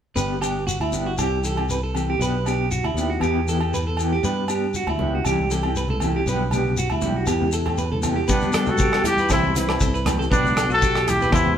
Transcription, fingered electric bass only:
0.16 0.76 G1 medium
0.80 0.91 D2 medium
0.93 1.16 G1 medium
1.19 2.16 C2 medium
2.19 2.80 B1 medium
2.84 2.94 D2 medium
2.94 3.18 D#2 medium
3.21 4.19 E2 medium
4.24 4.84 G2 medium
4.87 4.98 D2 medium
5.00 5.23 C#2 medium
5.25 6.22 C2 medium
6.26 6.86 B1 medium
6.91 7.02 D2 medium
7.03 7.26 B1 medium
7.27 8.25 E2 medium
8.29 8.52 G2 medium
8.54 8.66 G2 medium
8.68 9.26 G2 medium
9.30 9.77 C2 medium
9.81 10.27 C2 medium
10.31 10.54 B1 medium
10.56 10.68 B1 medium
10.69 11.28 B1 medium
11.33 11.58 E2 medium

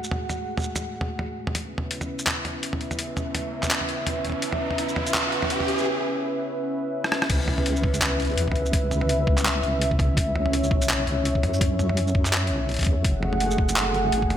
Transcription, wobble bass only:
7.30 8.01 C#2 loud
8.02 8.37 C#2 medium
8.37 8.57 E2 loud
8.55 9.62 C#2 medium
9.63 10.73 C#2 medium
10.71 11.06 B1 medium
11.07 11.45 C#2 loud
11.43 12.52 F#2 medium
12.51 12.88 B1 loud
12.87 13.03 E2 medium
13.05 13.76 F#1 loud
13.77 14.11 F#1 medium
14.12 14.32 G#1 loud
14.30 14.37 F#1 medium

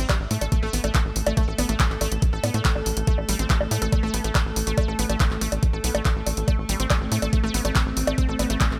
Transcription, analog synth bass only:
0.20 0.27 A1 medium
0.31 0.38 A2 loud
0.41 0.48 A1 medium
0.63 0.70 A1 medium
0.73 0.80 A1 loud
0.84 0.91 A1 medium
1.05 1.12 A1 medium
1.16 1.23 A1 loud
1.27 1.34 A1 medium
1.48 1.55 A1 medium
1.58 1.65 A1 loud
1.69 1.76 A1 medium
1.90 1.97 A1 medium
2.01 2.08 A1 loud
2.12 2.19 A1 medium
2.33 2.40 A1 medium
2.44 2.51 A2 loud
2.54 2.61 A2 medium
2.75 2.83 A1 medium
2.86 2.93 A1 loud
2.97 3.04 A1 medium
3.18 3.25 A1 medium
3.29 3.36 A1 loud
3.39 3.46 A1 medium
3.61 3.68 A1 medium
3.71 3.78 A2 loud
3.82 3.89 A1 medium
4.03 4.10 A1 medium
4.14 4.21 A1 loud
4.24 4.31 A1 medium
4.46 4.53 A1 medium
4.56 4.63 A1 loud
4.67 4.74 A1 medium
4.88 4.95 A1 medium
4.99 5.06 A1 loud
5.09 5.17 A1 medium
5.31 5.38 A1 medium
5.41 5.48 A1 loud
5.52 5.59 A1 medium
5.73 5.80 A1 medium
5.84 5.91 B1 loud
5.95 6.02 A1 medium
6.16 6.23 A1 medium
6.27 6.34 A1 loud
6.37 6.44 A1 medium
6.58 6.65 A1 medium
6.69 6.76 A1 loud
6.80 6.87 A1 loud
7.01 7.08 A1 medium
7.12 7.19 A2 loud
7.22 7.29 A1 medium
7.44 7.51 A1 medium
7.54 7.61 A1 loud
7.65 7.72 A1 loud
7.86 7.93 A1 medium
7.97 8.04 A1 loud
8.07 8.14 A1 medium
8.29 8.36 A1 medium
8.39 8.46 A1 loud
8.50 8.57 A1 medium
8.71 8.78 A1 medium

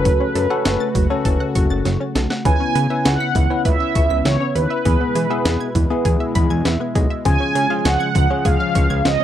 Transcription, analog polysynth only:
0.00 1.51 B4 medium
2.46 3.07 G#5 loud
3.05 3.61 F#5 loud
3.65 4.27 E5 loud
4.25 4.56 C#5 medium
4.55 6.31 B4 medium
7.25 7.87 G#5 loud
7.85 8.47 F#5 loud
8.45 9.07 F5 loud
9.05 9.23 D#5 loud

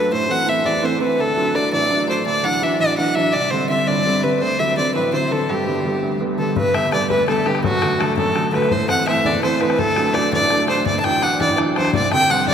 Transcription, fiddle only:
0.00 0.11 B4 medium
0.13 0.32 C5 medium
0.31 0.50 F#5 medium
0.48 0.67 E5 medium
0.66 0.86 D5 medium
0.84 1.01 C5 medium
1.02 1.21 B4 medium
1.20 1.57 A4 medium
1.55 1.72 D5 medium
1.73 2.06 D5 medium
2.09 2.25 C5 medium
2.26 2.45 D5 medium
2.44 2.65 F#5 medium
2.63 2.80 E5 medium
2.80 2.97 D5 medium
2.97 3.16 F#5 medium
3.15 3.33 E5 medium
3.32 3.52 D5 medium
3.50 3.69 C5 medium
3.69 3.89 E5 medium
3.87 4.25 D5 medium
4.23 4.43 B4 medium
4.41 4.60 C5 medium
4.59 4.76 E5 medium
4.77 4.94 D5 medium
4.94 5.11 B4 medium
5.14 5.33 C5 medium
5.31 5.50 A4 medium
5.49 6.20 G4 medium
6.39 6.55 A4 medium
6.57 6.76 B4 medium
6.74 6.92 E5 medium
6.93 7.09 D5 medium
7.10 7.27 B4 medium
7.28 7.47 A4 medium
7.46 7.63 G4 medium
7.64 8.01 F#4 medium
7.99 8.16 A4 medium
8.17 8.51 A4 medium
8.54 8.73 B4 medium
8.72 8.88 C5 medium
8.89 9.06 F#5 medium
9.07 9.27 E5 medium
9.25 9.43 D5 medium
9.43 9.62 C5 medium
9.60 9.80 B4 medium
9.78 10.15 A4 medium
10.14 10.32 D5 medium
10.33 10.66 D5 medium
10.69 10.85 C5 medium
10.86 10.99 D5 medium
11.00 11.05 A5 medium
11.04 11.24 G5 medium
11.22 11.40 F#5 medium
11.41 11.57 D5 medium
11.78 11.93 C5 medium
11.95 12.11 D5 medium
12.13 12.32 G5 loud
12.30 12.47 F#5 medium
12.48 12.53 D5 medium

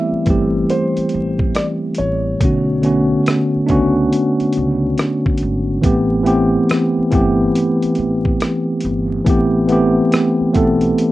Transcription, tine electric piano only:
0.00 0.26 E3 medium
0.00 0.28 G3 medium
0.00 0.27 A3 medium
0.00 0.17 B3 medium
0.00 0.29 C4 medium
0.00 0.18 E4 medium
0.00 0.30 G4 medium
0.26 1.75 E3 medium
0.26 1.76 G3 medium
0.26 1.76 A3 medium
0.26 1.77 C4 medium
0.30 1.78 G4 medium
2.40 2.78 D3 medium
2.40 2.79 A3 medium
2.40 2.79 B3 medium
2.40 2.80 C#4 medium
2.45 2.81 F#4 medium
2.82 3.59 D3 medium
2.82 3.59 A3 medium
2.82 3.60 B3 medium
2.82 3.60 C#4 medium
2.86 3.61 F#4 medium
3.67 5.18 A3 medium
3.67 5.19 B3 medium
3.67 5.19 C#4 medium
3.67 5.17 D4 medium
3.71 5.20 F#4 medium
5.82 6.21 E3 medium
5.82 6.21 A3 medium
5.82 6.22 B3 medium
5.82 6.22 C4 medium
5.86 6.23 G4 medium
6.23 7.01 E3 medium
6.23 7.01 A3 medium
6.23 7.02 B3 medium
6.23 7.02 C4 medium
6.27 7.03 G4 medium
7.10 8.61 E3 medium
7.10 8.61 A3 medium
7.10 8.62 B3 medium
7.10 8.62 C4 medium
7.15 8.63 G4 medium
9.25 9.64 E3 medium
9.25 9.64 A3 medium
9.25 9.65 B3 medium
9.25 9.65 C4 medium
9.30 9.66 G4 medium
9.67 10.44 E3 medium
9.67 10.45 A3 medium
9.67 10.45 B3 medium
9.67 10.46 C4 medium
9.72 10.47 G4 medium
10.53 11.12 E3 medium
10.53 11.12 A3 medium
10.53 11.12 B3 medium
10.53 11.12 C4 medium
10.57 11.12 A4 loud

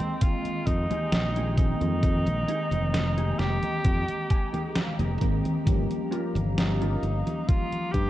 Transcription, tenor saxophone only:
0.00 0.23 C4 medium
0.22 0.68 F4 loud
0.66 1.57 D#4 loud
1.58 3.41 D#4 loud
3.40 5.21 G4 loud
6.58 7.50 D#4 medium
7.48 7.94 F4 loud
7.92 8.10 G4 loud

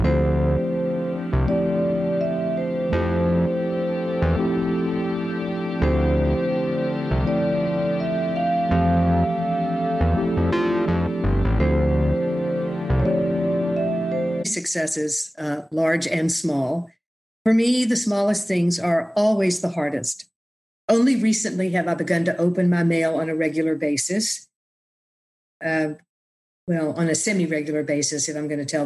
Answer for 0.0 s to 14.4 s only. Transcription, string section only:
0.02 2.89 D3 medium
0.02 2.89 F3 medium
0.02 2.89 A3 medium
0.02 14.44 C4 medium
0.02 14.44 D4 medium
0.02 14.44 G4 medium
2.93 5.79 F3 medium
2.93 5.79 A4 medium
5.81 8.68 D3 medium
5.81 8.68 F3 medium
5.81 8.68 A3 medium
8.70 11.57 G3 medium
8.70 11.57 A4 medium
11.60 14.44 D3 medium
11.60 14.44 F3 medium
11.60 14.44 A3 medium

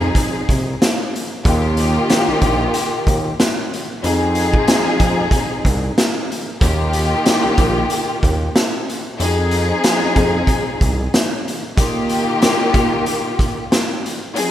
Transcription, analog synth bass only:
0.00 0.10 F2 medium
0.49 0.75 C2 medium
1.45 1.98 D#2 loud
2.28 2.34 A#1 medium
2.42 2.68 A#1 medium
3.07 3.33 D#2 medium
4.04 4.56 F2 loud
4.86 4.92 F2 medium
5.00 5.26 F2 medium
5.65 5.91 C2 medium
6.62 7.14 D#2 loud
7.44 7.50 A#1 medium
7.58 7.85 A#1 medium
8.23 8.49 D#2 medium
9.20 9.72 F2 loud
10.02 10.08 F2 soft
10.16 10.43 F2 medium
10.81 11.07 C2 medium

